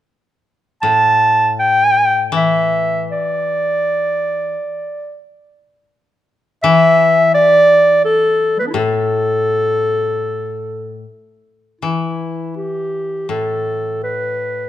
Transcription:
0, 0, Header, 1, 3, 480
1, 0, Start_track
1, 0, Tempo, 750939
1, 34, Time_signature, 4, 2, 24, 8
1, 2433, Tempo, 710900
1, 6273, Tempo, 749064
1, 6753, Tempo, 790514
1, 7713, Tempo, 745342
1, 9554, End_track
2, 0, Start_track
2, 0, Title_t, "Clarinet"
2, 0, Program_c, 0, 71
2, 525, Note_on_c, 0, 81, 101
2, 978, Note_off_c, 0, 81, 0
2, 1020, Note_on_c, 0, 79, 107
2, 1464, Note_off_c, 0, 79, 0
2, 1512, Note_on_c, 0, 76, 90
2, 1953, Note_off_c, 0, 76, 0
2, 1993, Note_on_c, 0, 74, 87
2, 3389, Note_off_c, 0, 74, 0
2, 4339, Note_on_c, 0, 76, 110
2, 4789, Note_off_c, 0, 76, 0
2, 4820, Note_on_c, 0, 74, 119
2, 5268, Note_off_c, 0, 74, 0
2, 5299, Note_on_c, 0, 69, 102
2, 5635, Note_off_c, 0, 69, 0
2, 5650, Note_on_c, 0, 55, 41
2, 5664, Note_off_c, 0, 55, 0
2, 5665, Note_on_c, 0, 71, 89
2, 5673, Note_on_c, 0, 57, 44
2, 5679, Note_off_c, 0, 71, 0
2, 5693, Note_off_c, 0, 57, 0
2, 5697, Note_on_c, 0, 59, 49
2, 5713, Note_off_c, 0, 59, 0
2, 5717, Note_on_c, 0, 62, 53
2, 5732, Note_off_c, 0, 62, 0
2, 5736, Note_on_c, 0, 64, 60
2, 5756, Note_off_c, 0, 64, 0
2, 5760, Note_on_c, 0, 67, 63
2, 5793, Note_off_c, 0, 67, 0
2, 5797, Note_on_c, 0, 69, 94
2, 7216, Note_off_c, 0, 69, 0
2, 7706, Note_on_c, 0, 64, 57
2, 8171, Note_off_c, 0, 64, 0
2, 8191, Note_on_c, 0, 67, 63
2, 8645, Note_off_c, 0, 67, 0
2, 8667, Note_on_c, 0, 69, 66
2, 9124, Note_off_c, 0, 69, 0
2, 9136, Note_on_c, 0, 71, 69
2, 9554, Note_off_c, 0, 71, 0
2, 9554, End_track
3, 0, Start_track
3, 0, Title_t, "Koto"
3, 0, Program_c, 1, 107
3, 530, Note_on_c, 1, 45, 61
3, 1483, Note_on_c, 1, 52, 58
3, 1966, Note_off_c, 1, 45, 0
3, 2919, Note_off_c, 1, 52, 0
3, 4344, Note_on_c, 1, 52, 71
3, 5764, Note_on_c, 1, 45, 65
3, 5776, Note_off_c, 1, 52, 0
3, 7225, Note_off_c, 1, 45, 0
3, 7713, Note_on_c, 1, 52, 44
3, 8657, Note_on_c, 1, 45, 43
3, 9153, Note_off_c, 1, 52, 0
3, 9554, Note_off_c, 1, 45, 0
3, 9554, End_track
0, 0, End_of_file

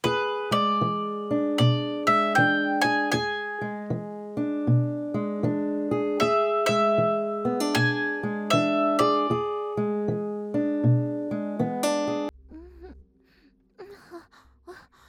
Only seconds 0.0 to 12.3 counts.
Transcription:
0, 0, Header, 1, 3, 480
1, 0, Start_track
1, 0, Tempo, 769231
1, 26, Time_signature, 4, 2, 24, 8
1, 7669, End_track
2, 0, Start_track
2, 0, Title_t, "Mandolin"
2, 0, Program_c, 0, 25
2, 24, Note_on_c, 0, 71, 72
2, 324, Note_off_c, 0, 71, 0
2, 326, Note_on_c, 0, 74, 76
2, 980, Note_off_c, 0, 74, 0
2, 988, Note_on_c, 0, 74, 75
2, 1262, Note_off_c, 0, 74, 0
2, 1291, Note_on_c, 0, 76, 68
2, 1465, Note_off_c, 0, 76, 0
2, 1468, Note_on_c, 0, 79, 83
2, 1754, Note_off_c, 0, 79, 0
2, 1756, Note_on_c, 0, 80, 84
2, 1934, Note_off_c, 0, 80, 0
2, 1944, Note_on_c, 0, 80, 78
2, 2404, Note_off_c, 0, 80, 0
2, 3868, Note_on_c, 0, 76, 77
2, 4150, Note_off_c, 0, 76, 0
2, 4157, Note_on_c, 0, 76, 82
2, 4834, Note_on_c, 0, 80, 87
2, 4849, Note_off_c, 0, 76, 0
2, 5306, Note_on_c, 0, 76, 83
2, 5328, Note_off_c, 0, 80, 0
2, 5606, Note_off_c, 0, 76, 0
2, 5608, Note_on_c, 0, 74, 71
2, 6062, Note_off_c, 0, 74, 0
2, 7669, End_track
3, 0, Start_track
3, 0, Title_t, "Steel-string acoustic guitar"
3, 0, Program_c, 1, 25
3, 24, Note_on_c, 1, 40, 68
3, 33, Note_on_c, 1, 68, 64
3, 320, Note_on_c, 1, 56, 51
3, 469, Note_off_c, 1, 40, 0
3, 507, Note_on_c, 1, 52, 61
3, 815, Note_on_c, 1, 62, 52
3, 951, Note_off_c, 1, 52, 0
3, 996, Note_on_c, 1, 47, 61
3, 1293, Note_off_c, 1, 56, 0
3, 1296, Note_on_c, 1, 56, 51
3, 1436, Note_off_c, 1, 47, 0
3, 1484, Note_on_c, 1, 52, 60
3, 1486, Note_off_c, 1, 62, 0
3, 1489, Note_on_c, 1, 62, 59
3, 1773, Note_off_c, 1, 68, 0
3, 1776, Note_on_c, 1, 68, 61
3, 1921, Note_off_c, 1, 52, 0
3, 1952, Note_on_c, 1, 40, 68
3, 1955, Note_off_c, 1, 68, 0
3, 1958, Note_on_c, 1, 68, 59
3, 1971, Note_off_c, 1, 62, 0
3, 2253, Note_off_c, 1, 56, 0
3, 2255, Note_on_c, 1, 56, 54
3, 2395, Note_off_c, 1, 40, 0
3, 2435, Note_on_c, 1, 52, 59
3, 2726, Note_on_c, 1, 62, 58
3, 2877, Note_off_c, 1, 52, 0
3, 2915, Note_on_c, 1, 47, 62
3, 3207, Note_off_c, 1, 56, 0
3, 3209, Note_on_c, 1, 56, 51
3, 3357, Note_off_c, 1, 47, 0
3, 3389, Note_on_c, 1, 52, 61
3, 3392, Note_off_c, 1, 62, 0
3, 3395, Note_on_c, 1, 62, 58
3, 3687, Note_off_c, 1, 68, 0
3, 3690, Note_on_c, 1, 68, 58
3, 3834, Note_off_c, 1, 52, 0
3, 3876, Note_on_c, 1, 40, 72
3, 3877, Note_off_c, 1, 68, 0
3, 3879, Note_on_c, 1, 68, 62
3, 3895, Note_off_c, 1, 62, 0
3, 4171, Note_off_c, 1, 56, 0
3, 4173, Note_on_c, 1, 56, 59
3, 4318, Note_off_c, 1, 40, 0
3, 4355, Note_on_c, 1, 52, 54
3, 4648, Note_on_c, 1, 59, 55
3, 4744, Note_off_c, 1, 59, 0
3, 4744, Note_on_c, 1, 62, 50
3, 4797, Note_off_c, 1, 52, 0
3, 4840, Note_on_c, 1, 47, 65
3, 5130, Note_off_c, 1, 56, 0
3, 5137, Note_on_c, 1, 56, 53
3, 5280, Note_off_c, 1, 47, 0
3, 5315, Note_off_c, 1, 62, 0
3, 5323, Note_on_c, 1, 52, 66
3, 5327, Note_on_c, 1, 62, 60
3, 5610, Note_off_c, 1, 68, 0
3, 5618, Note_on_c, 1, 68, 60
3, 5761, Note_off_c, 1, 52, 0
3, 5776, Note_off_c, 1, 56, 0
3, 5777, Note_off_c, 1, 68, 0
3, 5778, Note_off_c, 1, 62, 0
3, 5802, Note_on_c, 1, 40, 69
3, 5808, Note_on_c, 1, 68, 60
3, 6098, Note_on_c, 1, 56, 57
3, 6240, Note_off_c, 1, 40, 0
3, 6291, Note_on_c, 1, 52, 57
3, 6577, Note_on_c, 1, 62, 55
3, 6723, Note_off_c, 1, 52, 0
3, 6762, Note_on_c, 1, 47, 57
3, 7050, Note_off_c, 1, 56, 0
3, 7058, Note_on_c, 1, 56, 54
3, 7198, Note_off_c, 1, 47, 0
3, 7232, Note_off_c, 1, 62, 0
3, 7235, Note_on_c, 1, 59, 60
3, 7237, Note_on_c, 1, 52, 61
3, 7382, Note_off_c, 1, 59, 0
3, 7382, Note_on_c, 1, 62, 45
3, 7527, Note_off_c, 1, 68, 0
3, 7535, Note_on_c, 1, 68, 53
3, 7669, Note_off_c, 1, 52, 0
3, 7669, Note_off_c, 1, 56, 0
3, 7669, Note_off_c, 1, 62, 0
3, 7669, Note_off_c, 1, 68, 0
3, 7669, End_track
0, 0, End_of_file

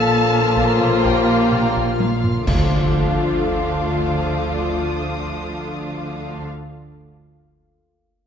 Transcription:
0, 0, Header, 1, 14, 480
1, 0, Start_track
1, 0, Key_signature, -1, "minor"
1, 0, Tempo, 952381
1, 1484, Time_signature, 4, 2, 24, 8
1, 4165, End_track
2, 0, Start_track
2, 0, Title_t, "Violin section"
2, 0, Program_c, 0, 48
2, 0, Note_on_c, 0, 89, 73
2, 0, Note_on_c, 0, 95, 79
2, 749, Note_off_c, 0, 95, 0
2, 1229, Note_off_c, 0, 89, 0
2, 1245, Note_on_c, 0, 86, 50
2, 1961, Note_on_c, 0, 87, 58
2, 3142, Note_off_c, 0, 87, 0
2, 3144, Note_off_c, 0, 86, 0
2, 4165, End_track
3, 0, Start_track
3, 0, Title_t, "Violin section"
3, 0, Program_c, 1, 48
3, 0, Note_on_c, 1, 81, 127
3, 523, Note_off_c, 1, 81, 0
3, 526, Note_on_c, 1, 79, 94
3, 1005, Note_off_c, 1, 79, 0
3, 1006, Note_on_c, 1, 77, 68
3, 1240, Note_off_c, 1, 77, 0
3, 1251, Note_on_c, 1, 77, 71
3, 3255, Note_off_c, 1, 77, 0
3, 4165, End_track
4, 0, Start_track
4, 0, Title_t, "Ambient pad"
4, 0, Program_c, 2, 92
4, 0, Note_on_c, 2, 65, 78
4, 0, Note_on_c, 2, 73, 79
4, 0, Note_on_c, 2, 77, 74
4, 1224, Note_off_c, 2, 65, 0
4, 1227, Note_off_c, 2, 77, 0
4, 1229, Note_off_c, 2, 73, 0
4, 1247, Note_on_c, 2, 65, 64
4, 1247, Note_on_c, 2, 77, 67
4, 1248, Note_on_c, 2, 69, 66
4, 3250, Note_off_c, 2, 65, 0
4, 3251, Note_off_c, 2, 69, 0
4, 3251, Note_off_c, 2, 77, 0
4, 4165, End_track
5, 0, Start_track
5, 0, Title_t, "Clarinet"
5, 0, Program_c, 3, 71
5, 0, Note_on_c, 3, 69, 115
5, 529, Note_on_c, 3, 67, 82
5, 537, Note_off_c, 3, 69, 0
5, 1007, Note_on_c, 3, 65, 61
5, 1015, Note_off_c, 3, 67, 0
5, 1246, Note_off_c, 3, 65, 0
5, 1250, Note_on_c, 3, 65, 59
5, 3254, Note_off_c, 3, 65, 0
5, 4165, End_track
6, 0, Start_track
6, 0, Title_t, "Violin section"
6, 0, Program_c, 4, 48
6, 0, Note_on_c, 4, 65, 95
6, 1221, Note_off_c, 4, 65, 0
6, 1245, Note_on_c, 4, 65, 59
6, 1247, Note_on_c, 4, 62, 58
6, 3249, Note_off_c, 4, 65, 0
6, 3250, Note_off_c, 4, 62, 0
6, 4165, End_track
7, 0, Start_track
7, 0, Title_t, "French horn section"
7, 0, Program_c, 5, 60
7, 0, Note_on_c, 5, 53, 98
7, 0, Note_on_c, 5, 65, 93
7, 1221, Note_off_c, 5, 53, 0
7, 1221, Note_off_c, 5, 65, 0
7, 1243, Note_on_c, 5, 53, 57
7, 1249, Note_on_c, 5, 65, 59
7, 3246, Note_off_c, 5, 53, 0
7, 3252, Note_off_c, 5, 65, 0
7, 4165, End_track
8, 0, Start_track
8, 0, Title_t, "Viola section"
8, 0, Program_c, 6, 48
8, 0, Note_on_c, 6, 58, 106
8, 1222, Note_off_c, 6, 58, 0
8, 1239, Note_on_c, 6, 57, 59
8, 1241, Note_on_c, 6, 53, 58
8, 3243, Note_off_c, 6, 57, 0
8, 3245, Note_off_c, 6, 53, 0
8, 4165, End_track
9, 0, Start_track
9, 0, Title_t, "Cello section"
9, 0, Program_c, 7, 48
9, 0, Note_on_c, 7, 46, 88
9, 1223, Note_off_c, 7, 46, 0
9, 1243, Note_on_c, 7, 50, 60
9, 3246, Note_off_c, 7, 50, 0
9, 4165, End_track
10, 0, Start_track
10, 0, Title_t, "Harp"
10, 0, Program_c, 8, 46
10, 0, Note_on_c, 8, 58, 68
10, 38, Note_on_c, 8, 46, 65
10, 270, Note_off_c, 8, 46, 0
10, 276, Note_on_c, 8, 46, 88
10, 514, Note_off_c, 8, 46, 0
10, 759, Note_on_c, 8, 46, 57
10, 994, Note_off_c, 8, 46, 0
10, 1000, Note_on_c, 8, 46, 71
10, 1242, Note_off_c, 8, 46, 0
10, 1244, Note_off_c, 8, 58, 0
10, 4165, End_track
11, 0, Start_track
11, 0, Title_t, "Double bass section"
11, 0, Program_c, 10, 48
11, 0, Note_on_c, 10, 34, 87
11, 1222, Note_off_c, 10, 34, 0
11, 1241, Note_on_c, 10, 38, 60
11, 3245, Note_off_c, 10, 38, 0
11, 4165, End_track
12, 0, Start_track
12, 0, Title_t, "Impact"
12, 0, Program_c, 11, 103
12, 1246, Note_on_c, 11, 60, 62
12, 3270, Note_off_c, 11, 60, 0
12, 4165, End_track
13, 0, Start_track
13, 0, Title_t, "Taiko and cinematic ensemble drums"
13, 285, Note_on_c, 9, 41, 79
13, 335, Note_off_c, 9, 41, 0
13, 408, Note_on_c, 9, 47, 53
13, 458, Note_off_c, 9, 47, 0
13, 529, Note_on_c, 9, 41, 83
13, 579, Note_off_c, 9, 41, 0
13, 768, Note_on_c, 9, 47, 64
13, 818, Note_off_c, 9, 47, 0
13, 890, Note_on_c, 9, 41, 76
13, 940, Note_off_c, 9, 41, 0
13, 1009, Note_on_c, 9, 48, 82
13, 1060, Note_off_c, 9, 48, 0
13, 1128, Note_on_c, 9, 45, 85
13, 1179, Note_off_c, 9, 45, 0
13, 1247, Note_on_c, 9, 41, 93
13, 1297, Note_off_c, 9, 41, 0
13, 4165, End_track
14, 0, Start_track
14, 0, Title_t, "Drums"
14, 1246, Note_on_c, 9, 35, 75
14, 1246, Note_on_c, 9, 49, 65
14, 1296, Note_off_c, 9, 35, 0
14, 1296, Note_off_c, 9, 49, 0
14, 4165, End_track
0, 0, End_of_file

